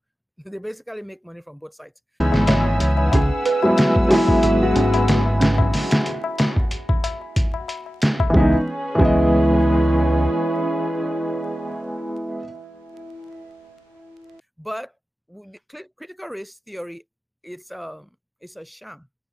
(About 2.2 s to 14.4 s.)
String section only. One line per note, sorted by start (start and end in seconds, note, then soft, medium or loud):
2.20 3.08 C#5 medium
2.20 5.69 G#5 medium
2.20 3.08 B5 medium
2.20 3.08 E6 medium
3.12 5.71 B4 medium
3.12 5.71 F#5 medium
3.12 5.71 E6 medium
8.34 11.71 C#4 medium
8.34 11.72 G#4 medium
8.34 11.71 B4 medium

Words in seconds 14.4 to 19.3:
But critical race theory, it's um it's a sham.